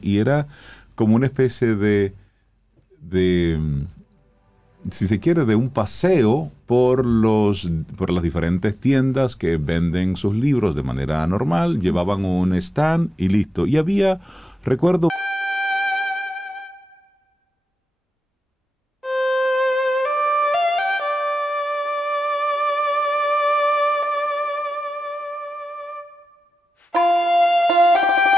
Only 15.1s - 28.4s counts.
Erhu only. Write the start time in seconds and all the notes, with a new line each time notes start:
15.19 G5
19.06 C5
20.05 D5
20.54 F5
20.78 G5
21.02 D5
26.95 F5
27.96 G5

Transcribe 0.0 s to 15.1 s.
y era como una especie de, de si se quiere, de un paseo por, los, por las diferentes tiendas que venden sus libros de manera normal, llevaban un stand y listo. Y había, recuerdo,